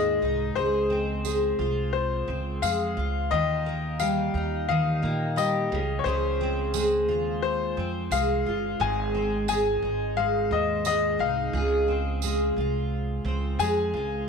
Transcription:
Already playing: D#2 G#2 G#3 C4 D#4 G#4 D#5
0.22 C2 D#4
0.55 C#2 G#4 C5
0.90 C4
1.24 G#3, tambourine
1.59 C2 F4
1.93 C5
2.28 C#2 C4
2.62 F2 G#3 F5, tambourine
2.97 C#2 F4
3.31 D#2 D#3 F4 D#5
3.66 A#3
3.99 G3 F5, tambourine
4.34 D#2 D#4
4.69 D#3 F5
5.02 A#2 A#3
5.36 G3 D#5, tambourine
5.72 C#2 C#3
5.99 C#5
6.04 C#2 C#3 G#4 C5
6.41 C4
6.74 G#3, tambourine
7.08 D#2 F4
7.42 C5
7.77 F2 C4
8.11 C2 G#3 F5, tambourine
8.45 G1 F4
8.80 G#1 G#2 G#4 G#5
9.14 C4
9.48 G#3 G#5, tambourine
9.82 G#1 D#4
10.17 G#2 F5
10.51 D#2 C4 D#5
10.85 G#3 D#5, tambourine
11.19 C2 D#4 F5
11.53 C#2 G#4
11.88 C4
12.22 G#3, tambourine
12.57 C2 F4
13.25 C#2 C4
13.59 F2 G#3 G#5, tambourine
13.94 C#2 F4

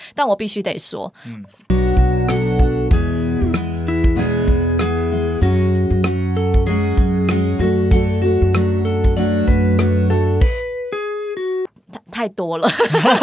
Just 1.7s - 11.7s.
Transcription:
Already playing: B1 B2 F#3 B3 D4 F#4
1.97 B1 F#4, kick
2.28 F#3 B3 D4 F#4 A4, cross-stick
2.59 B3 D4 F#4, kick
2.91 E2 B2 E3 G#3 B3 E4 G#4, kick
3.41 E2
3.53 E3 G#3 B3 E4, cross-stick
3.88 E4
4.04 kick
4.16 E2 B2 E3 G#3 B3 E4 G#4
4.47 E2, kick
4.78 E3 G#3 B3 E4 G#4, cross-stick
5.10 E3 G#3 B3 E4
5.41 F#2 F#3 G#3 C#4 F#4, shaker
5.73 shaker
5.90 F#2
6.03 F#3 C#4 F#4, cross-stick, shaker
6.35 A4, shaker
6.54 kick
6.66 F#3 G#3 C#4 F#4 G#4, shaker
6.97 F#2, kick, shaker
7.28 F#3 G#3 C#4 F#4, cross-stick, shaker
7.59 F#2 A3 D4 F#4, cross-stick, shaker
7.91 F#3 A3 D4 F#4 A4, kick, shaker
8.22 A3 D4 F#4, shaker
8.41 F#2
8.53 F#3 A3 D4 F#4, cross-stick, shaker
8.85 A4, shaker
9.04 kick, shaker
9.16 F#3 A3 D4 F#4 D5, shaker
9.47 F#2 B4, kick, shaker
9.78 F#3 A3 D4 F#4, cross-stick, shaker
10.09 A3 D4 F#4 A4, cross-stick, shaker
10.41 B4, kick, crash
10.92 G#4
11.37 F#4

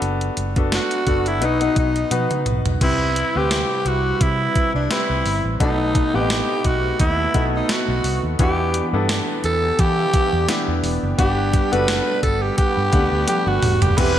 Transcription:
Already playing: B3 D4 F#4 A4
0.02 F#1, closed hi-hat
0.21 closed hi-hat
0.37 F#1, closed hi-hat
0.56 B3 D4 F#4 A4, kick, closed hi-hat
0.72 F#4, snare, closed hi-hat
0.91 closed hi-hat
1.07 F#1 B3 D4 F#4 A4, kick, closed hi-hat
1.26 E4, closed hi-hat
1.41 B1 B2 B3 D#4 F#4 B4, closed hi-hat
1.61 B3 D#4 F#4 B4, closed hi-hat
1.76 B1 D#4, kick, closed hi-hat
1.96 closed hi-hat
2.11 B2 B3 D#4 F#4 B4, closed hi-hat, high tom
2.31 closed hi-hat, mid tom
2.46 B1, closed hi-hat, mid tom
2.65 B1, closed hi-hat, floor tom
2.81 C2 C3 G3 C4 E4 G4 B4, kick, closed hi-hat, crash
3.16 closed hi-hat
3.36 D2 G3 C4 E4 G4 B4
3.51 snare, closed hi-hat
3.85 C2 F#4, closed hi-hat
4.21 C3 E4, kick, closed hi-hat
4.55 kick, closed hi-hat
4.75 C2 D4
4.91 C4 E4 G4 B4, snare, closed hi-hat
5.10 C2
5.25 G1, open hi-hat
5.44 A1
5.60 B1 B2 A3 B3 D#4 F#4 A4 D#5, kick, closed hi-hat
5.95 kick, closed hi-hat
6.14 A1 B3 C4 G4 B4 F#5
6.21 D#4
6.30 snare, closed hi-hat
6.64 B1 F#4, kick, closed hi-hat
7.00 D#2 E4, kick, closed hi-hat
7.34 B1 B3 D#4 F#4 A4, kick, closed hi-hat
7.56 D#4
7.69 F#4, snare, closed hi-hat
7.88 B1
8.04 C2, open hi-hat
8.23 D#2
8.39 E2 E3 B3 D4 E4 G4, kick, closed hi-hat
8.74 closed hi-hat
8.93 G2 B3 D4 E4 A4
9.09 snare, closed hi-hat
9.44 E2 A4, closed hi-hat
9.79 E3 G4, kick, closed hi-hat
10.14 kick, closed hi-hat
10.33 E2
10.49 B3 D4 E4 G4, snare, closed hi-hat
10.68 E2
10.83 E1, open hi-hat
11.03 F#1
11.18 G1 G3 B3 D4 G4 B4 F#5, kick, closed hi-hat
11.53 kick, closed hi-hat
11.72 F#1 B3 D4 F#4 A4 B4, closed hi-hat
11.88 snare, closed hi-hat
12.23 G1 A4, kick, closed hi-hat
12.41 G4
12.57 G4, kick, closed hi-hat
12.77 G2
12.92 D2 A3 D4 G4 F#5, kick, closed hi-hat
12.99 B3
13.12 D2
13.28 G4 G5, closed hi-hat, high tom
13.46 G1 F#4 F#5
13.62 E1, mid tom, open hi-hat
13.82 F#1 G4 G5, closed hi-hat, floor tom
13.97 E1 E3 B3 C4 D4 E4 G4 B4 B5, kick, closed hi-hat, crash

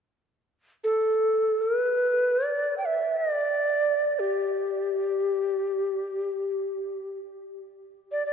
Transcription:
0.84 A4
1.62 B4
2.45 D5
2.78 G5
2.86 E5
3.17 D5
4.19 G4
8.12 D5
8.26 D5

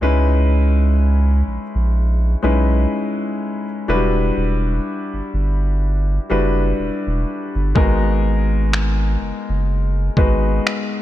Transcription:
0.01 C#2 G#3 C#4 D#4 E4 B4
1.47 A#1
1.75 A#1
2.42 B1 G#3 C#4 D#4 E4 B4
3.88 E1 F#3 D4 E4 F#4 B4
3.94 G3
4.37 E1
5.14 G1
5.34 G1
6.30 F#1 G3 D4 E4 F#4 B4
6.79 E1
7.07 E1
7.55 G1
7.75 G#1 G#3 B3 D#4 F#4 A#4, kick
8.73 finger snap
9.21 F#1
9.49 F#1
10.17 G#1 G#3 B3 D#4 F#4 B4, kick
10.67 finger snap

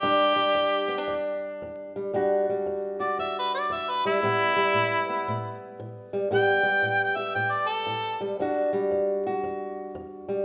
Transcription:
Already playing: G4
0.03 E2 G3 D4
0.36 G3
0.55 E2
0.88 B3
0.98 D4
1.08 E2
1.62 E2
1.96 G3
2.13 E2 G3 D4 F#4
2.50 G3
2.66 E2
3.00 F#4 D5
3.19 E2 E5
3.39 B4
3.54 D5
3.70 E2 E5
3.90 B4
4.05 G3 E4
4.23 A2 G3 B3
4.56 G3
4.74 A2
5.09 B3
5.28 A2
5.80 A2
6.13 G3
6.31 A2 G3 B3 G4
6.35 G5
6.63 G3
6.82 A2
7.04 G5
7.16 G4 E5
7.35 A2 G5
7.52 D5
7.67 A4
7.86 A2
8.21 G3
8.39 E2 G3 D4 F#4
8.73 G3
8.91 E2
9.27 F#4
9.43 E2
9.95 E2
10.29 G3

